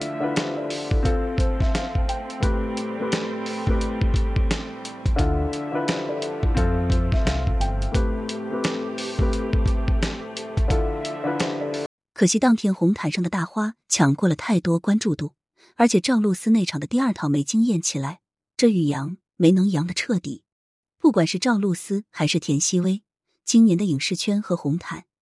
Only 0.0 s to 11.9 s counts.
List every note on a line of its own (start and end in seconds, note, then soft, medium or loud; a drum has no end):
0.00 0.20 D3 loud
0.00 1.03 D3 medium
0.00 1.03 F3 medium
0.00 1.01 A3 medium
0.00 0.21 D4 medium
0.00 0.22 E4 medium
0.00 0.23 F4 medium
0.00 0.58 A4 loud
0.00 1.03 E5 medium
0.00 closed hi-hat medium
0.20 0.68 D3 medium
0.20 0.69 D4 medium
0.20 0.35 E4 medium
0.20 0.36 F4 medium
0.20 0.36 B4 loud
0.36 0.56 G4 medium
0.36 0.56 C5 medium
0.36 snare loud
0.36 closed hi-hat medium
0.57 0.90 A4 medium
0.57 0.90 D5 medium
0.70 open hi-hat medium
0.91 1.25 E4 medium
0.91 1.04 A4 medium
0.91 kick medium
1.03 2.41 F3 medium
1.03 2.41 A3 medium
1.03 2.16 C4 medium
1.03 5.15 C4 medium
1.03 2.17 F4 medium
1.03 2.17 A4 loud
1.03 kick medium
1.03 closed hi-hat medium
1.38 1.58 C5 medium
1.38 kick loud
1.38 closed hi-hat medium
1.60 1.73 E5 medium
1.60 kick loud
1.60 snare soft
1.74 2.06 F5 medium
1.74 snare loud
1.74 closed hi-hat medium
1.95 kick medium
2.09 2.41 G5 medium
2.09 closed hi-hat medium
2.30 closed hi-hat soft
2.40 2.80 A2 medium
2.40 5.15 G3 medium
2.40 2.81 A3 medium
2.40 5.16 A3 medium
2.40 2.81 C4 medium
2.40 2.82 G4 medium
2.40 2.82 B4 medium
2.40 kick loud
2.40 closed hi-hat medium
2.77 closed hi-hat medium
2.99 3.46 A2 medium
2.99 3.46 A3 medium
2.99 3.46 C4 medium
2.99 3.47 G4 medium
2.99 3.47 B4 medium
3.12 snare loud
3.12 closed hi-hat medium
3.46 open hi-hat medium
3.67 4.68 A2 medium
3.67 4.69 A3 medium
3.67 4.69 C4 medium
3.67 4.70 G4 medium
3.67 4.70 B4 medium
3.67 kick medium
3.81 closed hi-hat medium
4.01 kick medium
4.14 kick loud
4.14 closed hi-hat medium
4.36 kick medium
4.51 snare loud
4.51 closed hi-hat medium
4.85 closed hi-hat medium
5.06 kick medium
5.06 closed hi-hat soft
5.16 5.44 D2 loud
5.16 5.56 D3 loud
5.16 6.55 D3 medium
5.16 7.91 F3 medium
5.16 7.91 A3 medium
5.16 5.57 D4 medium
5.16 5.57 E4 medium
5.16 5.58 F4 medium
5.16 5.58 A4 loud
5.16 6.55 E5 medium
5.16 kick loud
5.16 closed hi-hat medium
5.53 closed hi-hat medium
5.72 6.20 D3 medium
5.72 6.21 D4 medium
5.72 5.87 E4 medium
5.72 5.87 F4 medium
5.72 5.88 B4 loud
5.88 6.08 G4 medium
5.88 6.08 C5 medium
5.88 snare loud
5.88 closed hi-hat medium
6.09 6.42 A4 medium
6.09 6.42 D5 medium
6.22 closed hi-hat medium
6.43 6.77 E4 medium
6.43 6.56 A4 medium
6.43 kick medium
6.55 7.09 F2 loud
6.55 7.68 C4 medium
6.55 7.92 C4 medium
6.55 7.68 F4 medium
6.55 7.69 A4 loud
6.55 kick loud
6.55 closed hi-hat medium
6.90 7.10 C5 medium
6.90 kick loud
6.90 closed hi-hat medium
7.12 7.25 E5 medium
7.12 kick loud
7.12 snare soft
7.25 7.51 C2 medium
7.25 7.58 F5 medium
7.25 snare loud
7.25 closed hi-hat medium
7.47 kick medium
7.60 7.86 G1 medium
7.60 7.92 G5 medium
7.60 closed hi-hat medium
7.82 closed hi-hat soft
7.92 8.32 A2 medium
7.92 8.32 A3 medium
7.92 11.86 A3 medium
7.92 8.33 C4 medium
7.92 10.67 C4 medium
7.92 10.67 G4 medium
7.92 8.33 G4 medium
7.92 8.34 B4 medium
7.92 kick loud
7.92 closed hi-hat medium
8.29 closed hi-hat medium
8.50 8.97 A2 medium
8.50 8.98 A3 medium
8.50 8.98 C4 medium
8.50 8.98 G4 medium
8.50 8.99 B4 medium
8.64 snare loud
8.64 closed hi-hat medium
8.98 open hi-hat medium
9.18 10.20 A2 medium
9.18 10.21 A3 medium
9.18 10.21 C4 medium
9.18 10.21 G4 medium
9.18 10.22 B4 medium
9.18 kick medium
9.33 closed hi-hat medium
9.53 kick medium
9.66 kick loud
9.66 closed hi-hat medium
9.88 kick medium
10.03 snare loud
10.03 closed hi-hat medium
10.37 closed hi-hat medium
10.57 kick medium
10.57 closed hi-hat soft
10.68 11.08 D3 medium
10.68 11.86 D3 medium
10.68 11.86 F3 medium
10.68 11.09 D4 medium
10.68 11.09 E4 medium
10.68 11.09 F4 medium
10.68 11.10 A4 loud
10.68 11.86 E5 medium
10.68 kick loud
10.68 closed hi-hat medium
11.05 closed hi-hat medium
11.24 11.72 D3 medium
11.24 11.72 D4 medium
11.24 11.39 E4 medium
11.24 11.39 F4 medium
11.24 11.40 B4 loud
11.39 11.60 G4 medium
11.39 11.60 C5 medium
11.39 snare loud
11.39 closed hi-hat medium
11.61 11.86 A4 medium
11.61 11.86 D5 medium
11.74 open hi-hat medium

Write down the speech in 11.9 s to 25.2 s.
可惜当天红毯上的大花抢过了太多关注度，而且赵露思那场的第二套没惊艳起来，这欲扬没能扬的彻底。不管是赵露思还是田曦薇，今年的影视圈和红毯